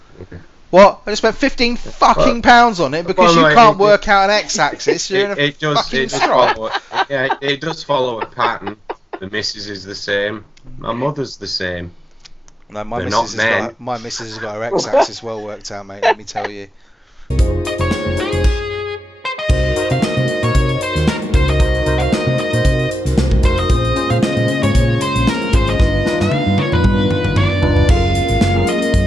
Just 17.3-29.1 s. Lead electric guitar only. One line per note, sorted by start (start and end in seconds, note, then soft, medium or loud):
17.67 17.72 D#5 medium
17.81 18.20 C#5 medium
18.20 18.94 G#4 medium
19.25 19.30 C5 medium
19.39 19.87 D#5 medium
19.91 20.03 F5 loud
20.04 20.44 D#5 loud
20.44 20.79 C#5 medium
20.83 21.09 C5 medium
21.08 21.15 A#4 medium
21.35 21.49 C5 medium
21.50 21.99 D#5 loud
21.98 22.13 F5 medium
21.98 22.01 F#5 medium
22.14 22.37 D#5 medium
22.40 22.88 D#5 medium
23.45 23.59 C5 medium
23.59 24.12 D#5 loud
24.10 24.15 F5 loud
24.23 24.63 D#5 loud
24.63 25.02 C#5 medium
25.02 25.28 C5 medium
25.29 25.55 A#4 loud
25.55 25.69 C5 medium
25.70 26.17 D#5 loud
26.21 26.60 F5 loud
26.59 26.73 C#5 medium
26.73 27.59 B4 medium
27.37 27.91 D5 medium
27.90 28.70 F5 medium
28.69 29.07 D#5 medium